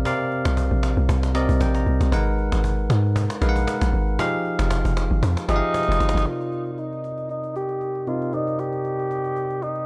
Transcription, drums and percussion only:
0.05 cajon bass
0.20 cajon slap
0.31 cajon slap
0.45 cajon slap
0.57 cajon bass
0.72 cajon slap
0.83 cajon slap
0.97 cajon slap
1.09 cajon bass
1.23 cajon slap
1.35 cajon slap
1.49 cajon bass
1.60 cajon bass, cajon slap
1.75 cajon slap
1.87 cajon slap
2.01 cajon slap
2.12 cajon bass
2.27 cajon slap
2.38 cajon slap
2.52 cajon slap
2.64 cajon bass
2.79 cajon slap
2.90 cajon slap
3.04 cajon slap
3.16 cajon bass
3.30 cajon slap
3.42 cajon slap
3.56 cajon bass
3.67 cajon bass, cajon slap
3.81 cajon slap
3.93 cajon slap
4.08 cajon slap
4.19 cajon bass
4.34 cajon slap
4.45 cajon slap
4.59 cajon slap
4.71 cajon bass, cajon slap
4.85 cajon bass
4.97 cajon slap
5.11 cajon slap
5.23 cajon bass
5.37 cajon slap
5.49 cajon slap
5.62 cajon slap
5.74 cajon bass, cajon slap
5.83 cajon slap
5.88 cajon slap
5.92 cajon slap
6.00 cajon slap
6.09 cajon slap
6.15 cajon slap
6.17 cajon slap
6.26 cajon slap
6.41 cajon slap
6.52 cajon slap
6.66 cajon slap
6.78 cajon slap
6.93 cajon slap
7.04 cajon slap
7.18 cajon slap
7.29 cajon slap
7.44 cajon slap
7.56 cajon slap
7.69 cajon slap
7.81 cajon slap
7.95 cajon slap
8.07 cajon slap
8.22 cajon slap
8.33 cajon slap
8.47 cajon slap
8.59 cajon slap
8.73 cajon slap
8.85 cajon slap
9.00 cajon slap
9.11 cajon slap
9.24 cajon slap
9.36 cajon slap
9.50 cajon slap
9.62 cajon slap
9.76 cajon slap

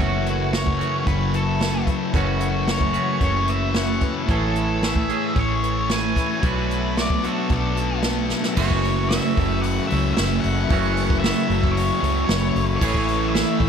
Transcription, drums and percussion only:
0.26 closed hi-hat
0.53 snare, closed hi-hat
0.67 kick
0.81 closed hi-hat
1.07 kick, closed hi-hat
1.34 closed hi-hat
1.61 snare, closed hi-hat
1.87 kick, closed hi-hat
2.14 kick, closed hi-hat
2.40 closed hi-hat
2.67 snare, closed hi-hat
2.81 kick
2.94 closed hi-hat
3.21 kick, closed hi-hat
3.48 closed hi-hat
3.74 snare, closed hi-hat
4.01 kick, snare, closed hi-hat
4.29 kick, closed hi-hat
4.55 closed hi-hat
4.83 snare, closed hi-hat
4.96 kick
5.09 closed hi-hat
5.36 kick, closed hi-hat
5.63 closed hi-hat
5.90 snare, closed hi-hat
6.16 kick, snare, closed hi-hat
6.43 kick, closed hi-hat
6.71 closed hi-hat
6.97 snare, closed hi-hat
7.10 kick
7.24 closed hi-hat
7.50 kick, closed hi-hat
7.77 closed hi-hat
8.03 snare, closed hi-hat
8.30 snare
8.44 snare
8.57 kick, crash
8.71 kick
8.84 open hi-hat
9.11 snare, open hi-hat
9.37 kick, open hi-hat
9.63 open hi-hat
9.90 open hi-hat
10.17 snare, open hi-hat
10.43 open hi-hat
10.70 kick, open hi-hat
10.97 open hi-hat
11.10 kick
11.24 snare, open hi-hat
11.38 snare
11.51 open hi-hat
11.64 kick
11.77 open hi-hat
12.03 open hi-hat
12.29 snare, open hi-hat
12.56 open hi-hat
12.82 kick, crash
12.95 kick
13.08 open hi-hat
13.35 snare, open hi-hat
13.60 kick, open hi-hat

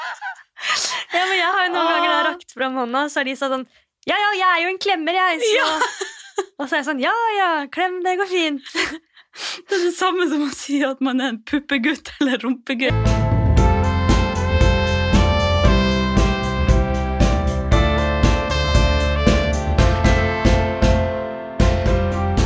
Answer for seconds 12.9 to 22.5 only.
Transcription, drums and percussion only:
13.06 kick, snare
13.20 high tom
13.32 mid tom
13.46 floor tom
13.57 kick, closed hi-hat
13.83 closed hi-hat
14.09 kick, snare, closed hi-hat
14.35 closed hi-hat
14.50 floor tom
14.61 kick, closed hi-hat
14.86 closed hi-hat
15.13 kick, snare, closed hi-hat
15.28 floor tom
15.40 closed hi-hat
15.54 floor tom
15.65 kick, closed hi-hat
15.91 closed hi-hat
16.17 kick, snare, closed hi-hat
16.43 closed hi-hat
16.58 floor tom
16.69 kick, closed hi-hat
16.94 closed hi-hat
17.20 kick, snare, closed hi-hat
17.35 floor tom
17.47 closed hi-hat
17.72 kick, closed hi-hat
17.98 closed hi-hat
18.23 kick, snare, closed hi-hat
18.50 closed hi-hat
18.64 floor tom
18.75 kick, closed hi-hat
19.00 closed hi-hat
19.27 kick, snare, closed hi-hat
19.41 floor tom
19.53 closed hi-hat
19.67 floor tom
19.78 kick, snare, crash
20.04 kick, snare
20.45 kick, snare
20.82 kick, snare
21.60 kick, snare, crash
21.86 kick, closed hi-hat
22.12 closed hi-hat
22.37 kick, snare, closed hi-hat

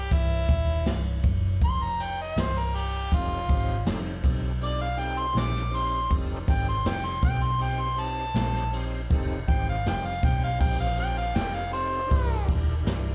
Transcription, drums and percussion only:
0.11 kick, ride
0.48 kick, ride
0.86 snare, ride
1.23 kick, ride
1.61 kick, ride
2.00 ride
2.37 snare, ride
2.57 snare
2.75 ride
3.12 kick, ride
3.49 kick, ride
3.86 snare, ride
4.23 kick, ride
4.61 ride
4.99 ride
5.37 snare, ride
5.56 snare
5.74 ride
6.11 kick, ride
6.48 kick, ride
6.86 snare, ride
7.23 kick, ride
7.61 ride
7.98 ride
8.35 snare, ride
8.56 snare
8.73 ride
9.11 kick, ride
9.48 kick, ride
9.86 snare, ride
10.23 kick, ride
10.61 kick, ride
10.97 ride
11.35 snare, ride
11.56 snare
11.74 ride
12.11 kick, ride
12.48 kick, ride
12.86 snare, ride

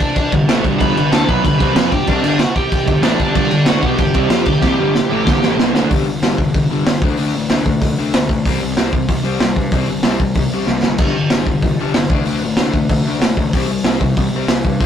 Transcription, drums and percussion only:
0.00 kick, crash
0.16 kick, crash
0.32 kick, crash
0.49 snare, crash
0.64 kick, crash
0.80 kick, crash
0.97 crash
1.13 snare, crash
1.29 kick, crash
1.45 kick, crash
1.60 kick, crash
1.76 snare, crash
1.92 kick, crash
2.07 kick, crash
2.24 crash
2.39 snare, crash
2.56 kick, crash
2.72 kick, crash
2.87 kick, crash
3.03 snare, crash
3.20 kick, crash
3.35 kick, crash
3.51 crash
3.66 snare, crash
3.83 kick, crash
3.98 kick, crash
4.14 kick, crash
4.30 snare, crash
4.46 kick, crash
4.62 kick, snare
4.95 snare
5.27 kick, snare
5.43 snare
5.59 snare
5.75 snare
5.91 kick, open hi-hat
6.23 snare, open hi-hat
6.38 kick
6.54 kick, open hi-hat
6.87 snare, open hi-hat
7.02 kick
7.17 open hi-hat
7.50 snare, open hi-hat
7.66 kick
7.82 kick, open hi-hat
8.14 snare, open hi-hat
8.29 kick
8.45 kick, open hi-hat
8.77 snare, open hi-hat
8.93 kick
9.09 kick, open hi-hat
9.40 snare, open hi-hat
9.56 kick
9.72 kick, open hi-hat
10.03 snare, open hi-hat
10.20 kick
10.35 kick, open hi-hat
10.67 snare
10.83 snare
10.98 kick, crash
11.30 snare, open hi-hat
11.47 kick
11.62 kick, open hi-hat
11.94 snare, open hi-hat
12.10 kick
12.25 open hi-hat
12.57 snare, open hi-hat
12.74 kick
12.89 kick, open hi-hat
13.22 snare, open hi-hat
13.37 kick
13.53 kick, open hi-hat
13.84 snare, open hi-hat
14.01 kick
14.17 kick, open hi-hat
14.48 snare, open hi-hat
14.65 kick
14.81 kick, open hi-hat

